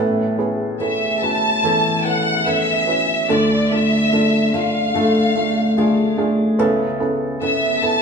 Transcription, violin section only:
0.81 E5
1.23 A5
2.05 F#5
2.46 E5
3.30 D5
3.72 E5
4.54 F5
7.42 E5
7.82 A5

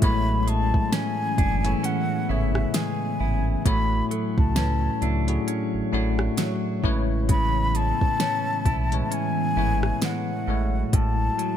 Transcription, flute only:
0.04 B5
0.43 B5
0.49 A5
0.94 G#5
1.85 F#5
2.31 E5
2.76 G#5
3.67 B5
4.38 A5
7.31 B5
7.76 A5
9.13 G#5
10.04 F#5
10.95 A5

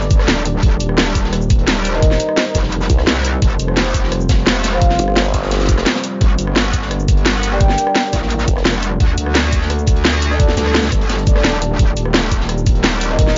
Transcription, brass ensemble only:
1.94 D#4 A#4 D#5
2.46 D#4 A#4 D#5
4.73 F4 C5 F5
7.52 G4 D5 G5
8.04 G4 D5 G5
10.31 D4 A4 D5
11.27 D4 A4 D5
13.10 D#4 A#4 D#5

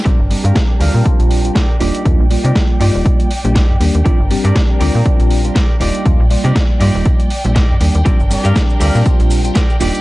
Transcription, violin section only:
0.05 D4 A#4 G5
1.81 D5
4.06 D4 A#4
5.81 D5 G5
8.06 D4 A#4
9.81 D6

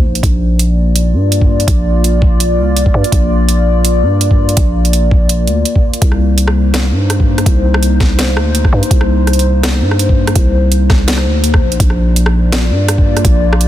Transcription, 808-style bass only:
0.05 A#1
0.23 A#1
1.14 G2
1.68 A#1
2.58 C2
2.94 G2
3.12 A#1
4.03 G2
4.57 A#1
5.47 D2
6.02 C2
6.92 G2
7.46 C2
8.37 D2
8.73 G2
8.91 C2
9.81 G2
10.36 C2
11.26 D2
11.44 D#2
11.62 A#1
11.80 A#1
12.70 G2
13.25 A#1

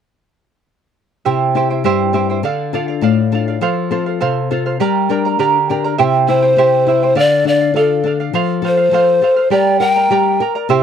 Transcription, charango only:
1.25 E4 G4 C5 E5 G5
1.56 E4 C5 E5 G5
1.70 E4 C5 G5
1.85 E4 G4 C5 E5 G5
2.14 E4 C5 E5 G5
2.30 E4 C5 G5
2.44 A4 D5 F5
2.74 A4 D5 F5
2.88 D5 F5
3.02 A4 D5 F5
3.33 A4 D5 F5
3.48 D5 F5
3.61 A4 C5 F5
3.91 A4 C5 F5
4.06 C5 F5
4.21 A4 C5 F5
4.51 A4 C5 F5
4.66 C5 F5
4.80 G4 A#4 D5 G5 A#5
5.10 A#4 D5 G5 A#5
5.25 A#4 D5 A#5
5.39 G4 A#4 D5 G5 A#5
5.69 A#4 D5 G5 A#5
5.84 A#4 D5 A#5
5.98 E4 G4 C5 E5 G5
6.28 E4 C5 E5 G5
6.42 E4 C5 G5
6.58 E4 G4 C5 E5 G5
6.88 E4 C5 E5 G5
7.03 E4 C5 G5
7.16 A4 D5 F5
7.46 A4 D5 F5
7.61 D5 F5
7.76 A4 D5 F5
8.06 A4 D5 F5
8.20 D5 F5
8.34 A4 C5 F5
8.64 A4 C5 F5
8.77 C5 F5
8.93 A4 C5 F5
9.22 A4 C5 F5
9.36 C5 F5
9.51 G4 A#4 D5 G5 A#5
9.81 A#4 D5 G5 A#5
9.96 A#4 D5 A#5
10.11 G4 A#4 D5 G5 A#5
10.41 A#4 D5 G5 A#5
10.55 A#4 D5 A#5
10.70 E4 G4 C5 E5 G5

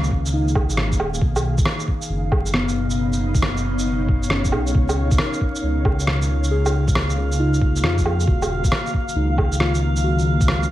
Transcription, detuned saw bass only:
Already playing: C#2
0.70 G#1
0.99 D#1
1.22 B1
2.10 F#1
4.31 F#1
4.53 B1
4.75 C#2
5.63 C#2
7.83 F2
8.05 F2
8.28 D#1
9.15 C#2

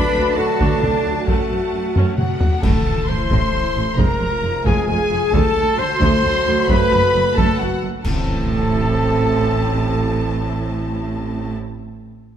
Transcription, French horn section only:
Already playing: B4
0.36 A4
1.26 F#4
2.17 F#4
2.62 A4
3.08 C5
3.98 A#4
4.65 G#4
4.90 G#4
5.34 A4
5.78 C5
6.68 B4
7.35 A4
7.58 F#4
8.04 A4

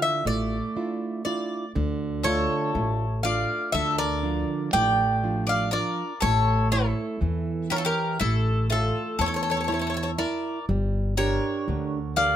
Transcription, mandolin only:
2.23 A4
3.25 D5
3.74 A4
3.98 A#4
4.73 D5
5.47 D5
5.71 A#4
6.20 A4
6.72 E4
7.70 G4
7.76 F4
7.85 G4
8.20 E4
8.70 F4
9.19 A4
9.26 A4
9.34 A4
9.43 A4
9.50 A4
9.57 A4
9.64 A4
9.72 A4
9.79 A4
9.87 A4
9.94 A4
10.03 A4
10.18 A#4
11.17 A#4
12.16 D5

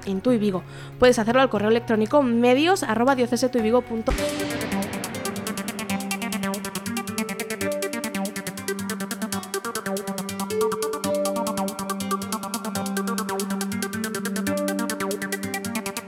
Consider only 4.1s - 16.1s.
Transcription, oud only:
4.18 D4
5.15 C4
5.36 A#3
5.90 C4
6.86 A#3
7.07 A3
7.61 D4
8.57 C4
8.79 A#3
9.32 F#4
10.29 G4
10.50 A4
11.04 D4
12.00 C4
12.22 A#3
12.75 C4
13.72 A#3
13.93 A3
14.47 D4
15.43 C4
15.65 A#3

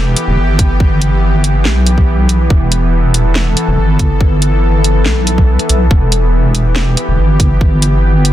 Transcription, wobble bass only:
Already playing: E1
0.28 E1
0.38 G1
1.65 B1
2.50 E1
3.68 E1
3.78 G1
5.06 B1
5.70 B1
5.91 E1
7.08 E1
7.18 G1

